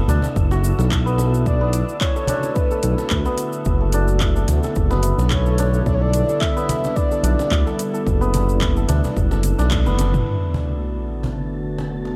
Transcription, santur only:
Already playing: B3 F#4 A4
0.09 D4
0.51 F#4
0.79 A4
1.06 B3
1.61 B3
2.16 A4
2.29 D4
2.71 A4
2.98 A4
3.26 B3
3.81 A4
3.94 D4
4.36 A4
4.64 A4
4.91 B3
5.46 A4
5.59 D4
6.02 A4
6.29 A4
6.56 B3
7.12 A4
7.24 D4
7.67 A4
7.94 A4
8.21 B3
8.77 A4
8.89 D4
9.31 A4
9.59 D4
9.86 B3

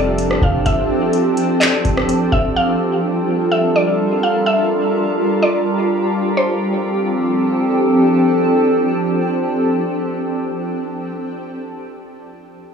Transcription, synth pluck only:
Already playing: D5
0.43 F5
0.66 E5
1.60 D5
2.32 E5
2.56 F5
3.52 E5
3.76 D5
4.23 F5
4.46 E5
5.43 D5
6.37 C5

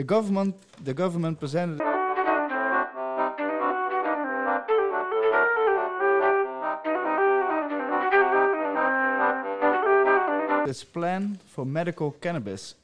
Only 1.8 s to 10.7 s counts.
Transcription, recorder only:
1.83 D4
1.94 F#4
2.15 F#4
2.25 D#4
2.36 D4
2.49 C4
3.38 D4
3.49 D#4
3.60 D4
3.70 F#4
3.90 F#4
4.04 D#4
4.15 D4
4.24 C4
4.68 A4
4.78 G4
4.90 F#4
5.12 A4
5.22 A4
5.32 A#4
5.56 A4
5.67 G4
5.77 F#4
6.00 G4
6.22 G4
6.84 D#4
6.95 F#4
7.05 D#4
7.18 G4
7.41 F#4
7.51 D#4
7.62 D4
7.69 D4
7.79 C4
7.89 D4
8.00 F#4
8.11 G4
8.21 F#4
8.32 G4
8.53 D#4
8.65 D4
8.75 C4
9.61 D4
9.73 F#4
9.83 G4 A4
10.05 G4
10.17 F#4
10.28 D4
10.39 D#4
10.49 D4

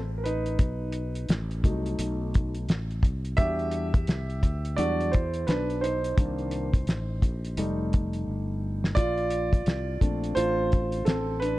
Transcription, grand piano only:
0.18 A#4
0.24 D#4 B4
1.64 F#3 A3 D#4
3.37 G3 D4 F#4 G4 E5
4.76 F#3 G3 D4 F#4 D5
5.12 E4 C5
5.47 D4 B4
5.81 D#4 C5
6.17 D#3 A#3 D4
7.57 G3 A3 D#4
8.95 F4 D5
10.01 A3 C4 D4
10.35 F4 C5
11.05 C4 A4
11.40 D4 B4

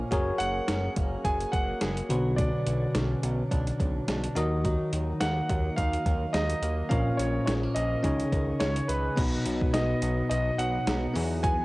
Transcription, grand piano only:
0.38 F#5
1.25 G#5
1.52 F#5
2.36 D5
5.20 F#5
5.76 F5
6.33 D#5
6.89 F5
7.17 C#5
7.46 C#5
7.75 D#5
8.60 C#5
8.88 B4
9.73 D#5
10.30 D#5
10.58 F#5
11.43 G#5

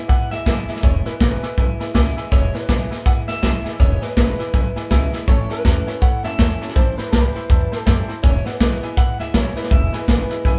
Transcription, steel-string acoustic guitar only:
0.09 E3 G#3 B3 E4
0.31 E3 G#3 B3 E4
0.45 E2 B2 E3 G#3 B3 E4
0.68 E3 G#3 B3 E4
0.83 E2 B2 E3 G#3 B3 E4
1.05 E3 G#3 B3 E4
1.20 E2 B2 E3 G#3 B3 E4
1.42 E3 G#3 B3 E4
1.57 E3 G#3 B3 E4
1.80 E3 G#3 B3 E4
1.94 E2 B2 E3 G#3 B3 E4
2.16 E3 G#3 B3 E4
2.31 E2 B2 E3 G#3 B3 E4
2.54 E3 G#3 B3 E4
2.69 E2 B2 E3 G#3 B3 E4
2.91 E3 G#3 B3 E4
3.05 E3 G#3 B3 E4
3.27 E3 G#3 B3 E4
3.43 E2 B2 E3 G#3 B3 E4
3.64 E3 G#3 B3 E4
3.79 E2 B2 E3 G#3 B3 E4
4.01 E3 G#3 B3 E4
4.17 E2 B2 E3 G#3 B3 E4
4.38 E3 G#3 B3 E4
4.53 E3 G#3 B3 E4
4.76 E3 G#3 B3 E4
4.90 E2 B2 E3 G#3 B3 E4
5.13 E3 G#3 B3 E4
5.28 A2 E3 A3 C#4 E4
5.50 A3 C#4 E4
5.64 A2 E3 A3 C#4 E4
5.86 A3 C#4 E4
6.01 E3 A3 C#4 E4
6.23 A3 C#4 E4
6.38 A2 E3 A3 C#4 E4
6.60 A3 C#4 E4
6.75 A2 E3 G3 C4 E4
6.97 G3 C4 E4
7.12 A2 E3 G3 C4 E4
7.34 G3 C4 E4
7.49 E3 G3 C4 E4
7.71 G3 C4 E4
7.86 A2 E3 G3 C4 E4
8.09 G3 C4 E4
8.24 E2 B2 E3 G#3 B3 E4
8.45 E3 G#3 B3 E4
8.60 E2 B2 E3 G#3 B3 E4
8.83 E3 G#3 B3 E4
8.98 G#3 B3
9.20 E3 G#3 B3 E4
9.34 E2 B2 E3 G#3 B3 E4
9.55 E3 G#3 B3 E4
9.71 E2 B2 E3 G#3 B3 E4
9.93 E3 G#3 B3 E4
10.07 E2 B2 E3 G#3 B3 E4
10.30 E3 G#3 B3 E4
10.44 E3 G#3 B3 E4

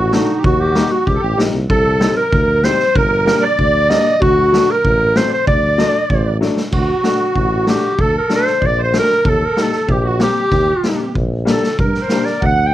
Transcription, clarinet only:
Already playing: F#4
0.14 D#4
0.45 F#4
0.61 G4
0.92 F#4
1.07 G4
1.70 A4
2.17 A#4
2.64 C5
2.96 A#4
3.44 D5
3.90 D#5
4.22 F#4
4.71 A#4
5.17 C5
5.33 C5
5.48 D5
6.74 F#4
7.70 G4
8.01 A4
8.18 A#4
8.35 C5
8.66 D5
8.84 C5
8.99 A#4
9.29 A4
9.45 A#4
9.63 A4
9.92 G4
10.09 F#4
10.24 G4
11.51 A4
11.80 A#4
12.02 C5
12.25 D5
12.46 F#5
12.67 G5

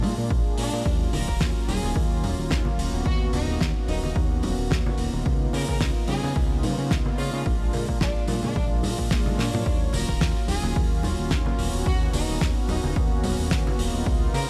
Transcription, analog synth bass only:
0.03 A#2
0.18 A#2
0.30 A#1
0.58 A#2
0.73 A#2
0.85 D#2
1.13 D#1
1.28 D#1
1.41 D#2
1.68 D#1
1.83 D#1
1.96 D#2
2.24 D#1
2.38 D#1
2.51 D#2
2.78 D#1
2.93 D#1
3.06 D#2
3.33 D#1
3.48 D#1
3.60 D#2
3.88 D#1
4.03 D#1
4.16 D#2
4.43 D#1
4.58 D#1
4.71 D#2
4.98 D#1
5.13 D#1
5.26 C#2
5.53 C#3
5.68 C#3
5.81 C#2
6.08 C#3
6.23 C#3
6.36 C#2
6.63 C#3
6.78 C#3
6.91 C#2
7.18 C#3
7.33 C#3
7.46 A#1
7.74 A#2
7.88 A#2
8.01 A#1
8.28 A#2
8.44 A#2
8.56 A#1
8.83 A#2
8.98 A#2
9.11 A#1
9.38 A#2
9.54 A#2
9.66 D#2
9.93 D#1
10.09 D#1
10.21 D#2
10.48 D#1
10.64 D#1
10.76 D#2
11.04 D#1
11.19 D#1
11.31 D#2
11.59 D#1
11.74 D#1
11.86 D#2
12.14 D#1
12.28 D#1
12.41 D#2
12.68 D#1
12.84 D#1
12.96 D#2
13.24 D#1
13.39 D#1
13.51 D#2
13.79 D#1
13.94 D#1
14.06 C#2
14.34 C#3

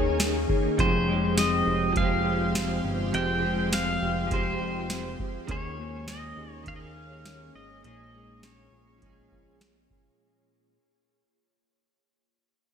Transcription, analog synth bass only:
Already playing: D#2
0.78 F1
1.67 F1
1.96 F1
2.84 G1
3.14 F1
4.02 F1
4.60 F1
5.49 D#2
6.37 D#2
6.67 D#2
7.55 G#1
7.84 A#1
8.72 A#1
9.32 A#1

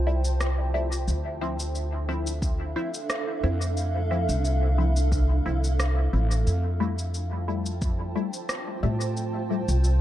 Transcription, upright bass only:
Already playing: C2
1.08 D2
3.44 F2
4.29 C2
5.46 C2
6.13 A1
6.47 F2
8.83 A2
9.68 C2

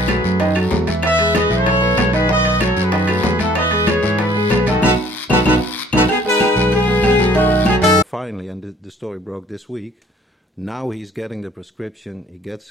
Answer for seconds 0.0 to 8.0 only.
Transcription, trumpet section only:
Already playing: G#4 B4
1.04 B4 E5
1.34 B4 D#5
1.57 A4 C#5
2.15 G#4 B4
2.31 B4 D#5
2.62 A4 C#5
2.83 G#4 B4
3.41 F#4 A4
3.56 B4 D#5
3.88 G#4 C#5
4.20 G#4 B4
4.68 F#4 A4
4.84 F#4 A4 B4
5.30 F#4 A4 B4
5.47 F#4 A4 B4
5.95 F#4 A4 B4

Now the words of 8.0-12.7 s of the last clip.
finally, and the, the story broke this week. Now he's getting the prescription. He gets